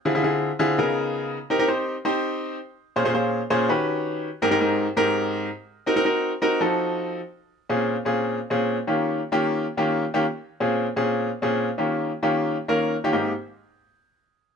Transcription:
X:1
M:4/4
L:1/16
Q:1/4=165
K:Ab
V:1 name="Upright piano"
[=D,C_F=FA] [D,C_F=FA] [D,C_F=FA]3 z [D,C_F=FA]2 [_D,_CEFAB]6 z2 | [CEGB] [CEGB] [CEGc]3 z [CEGc]6 z4 | [B,,DFAc] [B,,DFAc] [B,,DFAc]3 z [B,,DFAc]2 [E,D^FG=B]6 z2 | [A,,CEGB] [A,,CEGB] [A,,CEGB]3 z [A,,CEGB]6 z4 |
[CE_GB] [CEGB] [CEGB]3 z [CEGB]2 [F,CEG=A]6 z2 | z4 [B,,CDFA]3 z [B,,CDFA]4 z [B,,CDFA]3 | z [E,B,DFG]3 z2 [E,B,DFG]4 z [E,B,DFG]3 z [E,B,DFG] | z4 [B,,CDFA]3 z [B,,CDFA]4 z [B,,CDFA]3 |
z [E,B,DFG]3 z2 [E,B,DFG]4 z [E,B,DFB]3 z [E,B,DFG] | [A,,B,CEG]2 z12 z2 |]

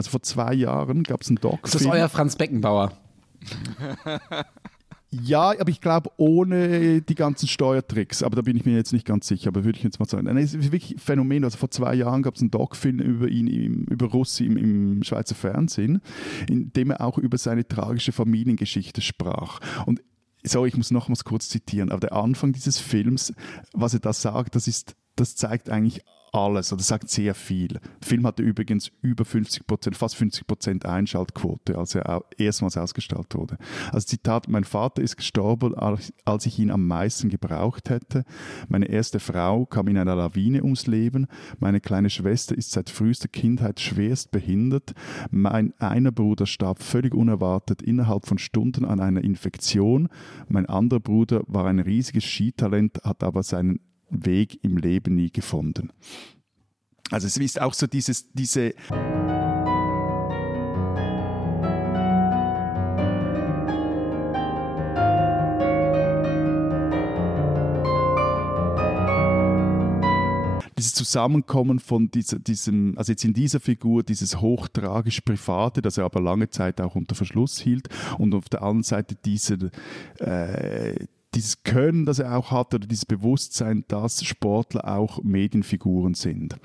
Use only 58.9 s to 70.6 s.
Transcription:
X:1
M:3/4
L:1/8
Q:1/4=93
K:B
V:1 name="Harp"
[Dcd] [Ff] [Bb]2 [Aa]2 | [Gg]2 [Ee] [Ff] [Ff]2 | [=D=d] [^D^d] [Gg]2 [=G=g]2 | [^E^e]2 [Cc] [Dd] [Dd]2 |
[K:A#phr] [Aa]3 [^B^b] [=d=d']2 | [dd'] [cc']3 [Bb]2 |]
V:2 name="Harp" clef=bass
(3[B,,,F,B,FB] F,, D, (3B, C B, (3C B, F,, | (3B,,, F,, E, (3F, B, F, (3B, F, F,, | (3G,,, D,, D, (3A, ^B, A, (3B, A, D,, | (3G,,, D,, D, (3G, C G, (3C G, D,, |
[K:A#phr] (3A,,, E,, =D, (3G, ^B, G, (3B, G, E,, | (3B,,, F,, D, (3A, C A, (3C A, F,, |]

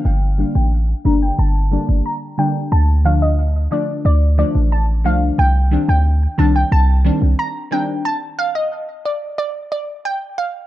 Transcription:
X:1
M:4/4
L:1/16
Q:1/4=90
K:Cdor
V:1 name="Synth pluck"
g z2 g z2 b g a3 z b z g z | a z f e2 z d2 d z d z a z f z | g z2 g z2 a g a3 z b z g z | a z f e2 z d2 d z d z g z f z |]
V:2 name="Synth pluck" clef=bass
z2 [D,G,B,D]2 z2 [D,G,B,D]2 z2 [D,G,B,D]2 z2 [D,G,B,D]2 | z2 [D,F,A,D]2 z2 [D,F,A,D]2 z2 [D,F,A,D]2 z2 [D,F,A,D]2 | z2 [E,G,CD]2 z2 [E,G,CD]2 z2 [E,G,CD]2 z2 [E,G,CD]2 | z16 |]
V:3 name="808-style bass" clef=bass
G,,,3 A,,,3 G,,,2 G,,,3 G,,, z4 | D,,6 z2 D,,3 A,,,3 C,,2 | C,,3 D,,3 C,,2 C,,3 C,, z4 | z16 |]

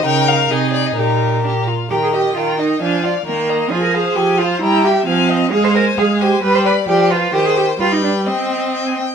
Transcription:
X:1
M:2/4
L:1/16
Q:1/4=132
K:Eb
V:1 name="Violin"
g2 f2 e2 d e | B6 z2 | b2 g2 b2 g2 | a2 f2 g2 b2 |
a2 f2 a2 f2 | b2 g2 a2 f2 | [K:Cm] f2 a2 f2 a2 | g2 =b2 g2 f2 |
g4 g4 | g4 g a g2 |]
V:2 name="Violin"
B4 A4 | G4 G2 F2 | g2 e2 g2 e2 | f2 d2 B2 e2 |
A2 c2 A2 c2 | g2 =e2 f2 _e2 | [K:Cm] A2 c2 A2 c2 | =B2 d2 d2 B2 |
c4 =B4 | e6 z2 |]
V:3 name="Cello"
_D,4 C,4 | B,,6 z2 | G A G2 F2 E2 | D2 F2 B,4 |
F B A2 G2 F2 | =E2 G2 C4 | [K:Cm] A c B2 A2 G2 | =B c B2 G2 F2 |
G A G2 F E D2 | C6 z2 |]
V:4 name="Viola" clef=bass
E4 E4 | E4 D2 z2 | E,4 E,4 | F,4 E,4 |
F,4 F,4 | G,4 F,4 | [K:Cm] A,4 A,4 | G,4 F,4 |
E,4 G,4 | C6 z2 |]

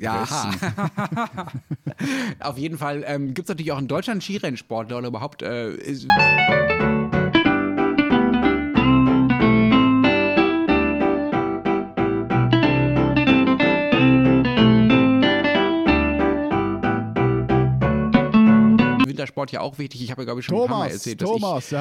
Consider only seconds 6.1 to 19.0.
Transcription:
X:1
M:4/4
L:1/8
Q:"Swing" 1/4=185
K:G
V:1 name="Electric slide guitar"
a f d A2 z2 E | D3 D B, B, D2 | C3 B, A,2 C2 | D2 E2 D4 |
z6 z E | D3 D C C D2 | C3 B, A,2 C2 | D D E2 D4 |
z8 | z2 B, A,3 B, C |]
V:2 name="Hollow-body jazz guitar"
[D,F,A,DFB] z [D,F,A,DFB] z [D,F,A,DFB] z [D,F,A,DFB] z | [G,B,EG] z [G,B,EG] z [G,B,EG] z [G,B,EG] z | [C,E,G,CEA] z [C,E,G,CEA] z [C,E,G,CEA] z [C,E,G,CEA] z | [G,B,EG] z [G,B,EG] z [G,B,EG] z [G,B,EG] z |
[G,B,EG] z [G,B,EG] z [G,B,EG] z [G,B,EG] z | [C,E,G,CEA] z [C,E,G,CEA] z [C,E,G,CEA] z [C,E,G,CEA] z | [C,E,G,CEA] z [C,E,G,CEA] z [C,E,G,CEA] z [C,E,G,CEA] z | [G,B,EG] z [G,B,EG] z [G,B,EG] z [G,B,EG] z |
[G,B,EG] z [G,B,EG] z [G,B,EG] z [G,B,EG] z | [D,F,A,DFB] z [D,F,A,DFB] z [D,F,A,DFB] z [D,F,A,DFB] z |]
V:3 name="Upright bass" clef=bass
F,, z E,,2 D,,2 F,, z | G,,,4 D,,4 | C,,2 C,,2 B,,,2 A,,,2 | G,,,4 D,,4 |
G,,,4 A,,,2 B,,,2 | C,,4 G,,,4 | C,,4 B,,,2 A,,,2 | G,,,4 D,,4 |
G,,,2 A,,,2 B,,,2 C,,2 | D,,4 A,,,4 |]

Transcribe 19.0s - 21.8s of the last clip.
Wintersport ja auch wichtig. Ich habe ja, glaube ich, schon ein paar Mal Thomas, erzählt, dass Thomas, ich, der